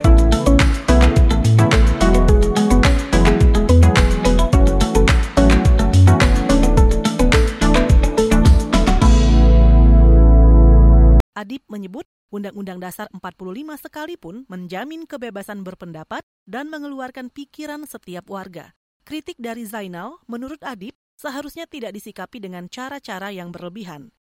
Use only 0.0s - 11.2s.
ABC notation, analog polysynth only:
X:1
M:4/4
L:1/16
Q:1/4=107
K:A
V:1 name="Analog polysynth"
[C,E,A,B,E]4- [C,E,A,B,E] z [C,E,A,B,E]4 z [C,E,A,B,E]3 [E,F,G,B,F]2- | [E,F,G,B,F]4 z2 [E,F,G,B,E]4 z [E,F,G,B,G]4 z | [E,F,A,CF]4- [E,F,A,CF] z [E,F,A,CF]4 z [E,F,A,CF]3 [E,A,D]2- | [E,A,D]4 z2 [E,A,D]4 z [E,A,D]4 z |
[C,A,B,E]16 |]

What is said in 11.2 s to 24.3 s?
Adib menyebut Undang-Undang Dasar 45 sekalipun menjamin kebebasan berpendapat dan mengeluarkan pikiran setiap warga. Kritik dari Zainal, menurut Adib, seharusnya tidak disikapi dengan cara-cara yang berlebihan.